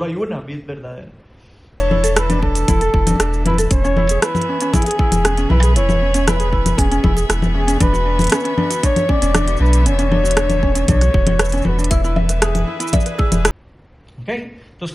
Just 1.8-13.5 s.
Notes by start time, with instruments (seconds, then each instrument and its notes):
Already playing: sub bass E1, string quartet E3 D4 E4 A4, flugelhorn C#5
1.91 ukulele E4, low conga
2.03 ukulele A4, closed hi-hat, cabasa
2.16 ukulele E4, flugelhorn B4, cross-stick, closed hi-hat, cabasa
2.29 ukulele D4, closed hi-hat, low conga, cabasa
2.42 ukulele D4, flugelhorn A4, kick
2.55 closed hi-hat, cabasa
2.68 sub bass E1, ukulele E4, kick, closed hi-hat, low conga, cabasa
2.81 ukulele A4, closed hi-hat, cabasa
2.94 sub bass E1, ukulele E4, kick
3.07 ukulele D4, closed hi-hat, low conga, cabasa
3.11 low conga
3.16 low conga
3.20 sub bass E1, ukulele D4, cross-stick, closed hi-hat, cabasa
3.33 cabasa
3.46 ukulele E4, flugelhorn B4, closed hi-hat, low conga
3.50 low conga
3.54 low conga
3.58 ukulele A4, closed hi-hat, low conga, cabasa
3.63 low conga
3.67 sub bass E1, kick, closed hi-hat, low conga
3.71 ukulele C#4, flugelhorn C#5, cabasa
3.84 ukulele C#4, cabasa
3.95 string quartet B3, ukulele E4, low conga
4.04 string quartet E5
4.09 ukulele G#4, closed hi-hat, cabasa
4.22 ukulele E4, flugelhorn B4, cross-stick, closed hi-hat, cabasa
4.26 string quartet G#4
4.35 low conga, cabasa
4.42 closed hi-hat
4.49 ukulele C#4
4.61 ukulele C#4, closed hi-hat, cabasa
4.73 ukulele E4, flugelhorn G#4, kick, closed hi-hat, low conga, cabasa
4.82 closed hi-hat
4.86 ukulele G#4, closed hi-hat, cabasa
4.91 closed hi-hat
4.99 ukulele E4, kick
5.11 sub bass E1, closed hi-hat, low conga, cabasa
5.25 ukulele C#4, cross-stick, closed hi-hat, cabasa
5.37 ukulele C#4, closed hi-hat, cabasa
5.50 sub bass B1, ukulele E4, flugelhorn B4, low conga
5.63 ukulele G#4, closed hi-hat, cabasa
5.76 sub bass E1, ukulele E4, flugelhorn C#5, closed hi-hat, cabasa
5.89 low conga, cabasa
6.02 ukulele C#4
6.14 ukulele C#4, closed hi-hat, cabasa
6.27 ukulele E4, flugelhorn B4, cross-stick, closed hi-hat, low conga, cabasa
6.40 ukulele G#4, closed hi-hat, cabasa
6.53 ukulele E4, kick
6.66 closed hi-hat, low conga, cabasa
6.78 sub bass E1, ukulele C#4, flugelhorn G#4, kick, closed hi-hat, cabasa
6.91 ukulele C#4, closed hi-hat, cabasa
7.04 sub bass E1, ukulele E4, kick, low conga
7.16 ukulele G#4, closed hi-hat, cabasa
7.29 sub bass E1, ukulele E4, cross-stick, closed hi-hat, cabasa
7.42 low conga, cabasa
7.55 ukulele C#4, flugelhorn G#4
7.67 ukulele C#4, closed hi-hat, cabasa
7.80 sub bass E1, string quartet E3, ukulele D4, flugelhorn B4, kick, closed hi-hat, low conga, cabasa
7.93 ukulele F#4, cabasa
8.04 string quartet D3, ukulele D4
8.19 closed hi-hat, low conga, cabasa
8.22 closed hi-hat
8.24 closed hi-hat
8.27 closed hi-hat
8.30 ukulele C#4, cross-stick, closed hi-hat
8.32 flugelhorn B4, closed hi-hat, cabasa
8.40 cabasa
8.44 ukulele C#4, closed hi-hat
8.57 ukulele D4, low conga
8.70 ukulele F#4, closed hi-hat, cabasa
8.83 ukulele D4, flugelhorn C#5, kick, closed hi-hat, cabasa
8.96 closed hi-hat, low conga, cabasa
9.09 ukulele C#4, flugelhorn D5, kick
9.22 sub bass E1, ukulele C#4, closed hi-hat, cabasa
9.35 ukulele D4, cross-stick, closed hi-hat, low conga, cabasa
9.48 ukulele F#4, closed hi-hat, cabasa
9.57 sub bass B1, ukulele D4, cabasa
9.61 flugelhorn B4
9.66 cabasa
9.73 closed hi-hat, cabasa
9.85 sub bass E1, ukulele C#4, flugelhorn C#5, closed hi-hat, cabasa
9.98 ukulele C#4, closed hi-hat, cabasa
10.11 ukulele D4, low conga
10.24 ukulele F#4, cabasa
10.31 closed hi-hat
10.36 ukulele D4, cross-stick, closed hi-hat, cabasa
10.50 closed hi-hat, low conga, cabasa
10.63 ukulele C#4, kick
10.75 ukulele C#4, closed hi-hat, cabasa
10.88 sub bass B1, ukulele D4, flugelhorn C#5, kick, closed hi-hat, low conga, cabasa
11.01 ukulele F#4, cross-stick, closed hi-hat, cabasa
11.14 sub bass E1, ukulele F#4, kick
11.27 ukulele F#4, closed hi-hat, low conga
11.39 ukulele B4, cross-stick, closed hi-hat, cabasa
11.45 cabasa
11.49 closed hi-hat, cabasa
11.53 ukulele C#4, cabasa
11.57 cabasa
11.62 ukulele F#4, flugelhorn B4, low conga, cabasa
11.66 sub bass E1
11.78 ukulele D4, cabasa
11.84 closed hi-hat
11.91 ukulele E4, kalimba E5, kick, closed hi-hat, cabasa
12.03 ukulele E4, string quartet B4, cabasa
12.14 string quartet E4, ukulele E5, low conga
12.29 ukulele B4, closed hi-hat, cabasa
12.42 ukulele G#4, cross-stick, closed hi-hat, cabasa
12.51 string quartet G#4, closed hi-hat, low conga
12.56 cabasa
12.67 ukulele E4
12.80 ukulele E4, closed hi-hat, cabasa
12.88 cabasa
12.93 kalimba D5, ukulele E5, kick, closed hi-hat, low conga, cabasa
13.00 cabasa
13.06 ukulele B4, closed hi-hat, cabasa
13.18 ukulele G#4, kalimba E6, kick
13.32 sub bass E1, closed hi-hat, low conga, cabasa
13.45 ukulele E4, cross-stick, closed hi-hat, cabasa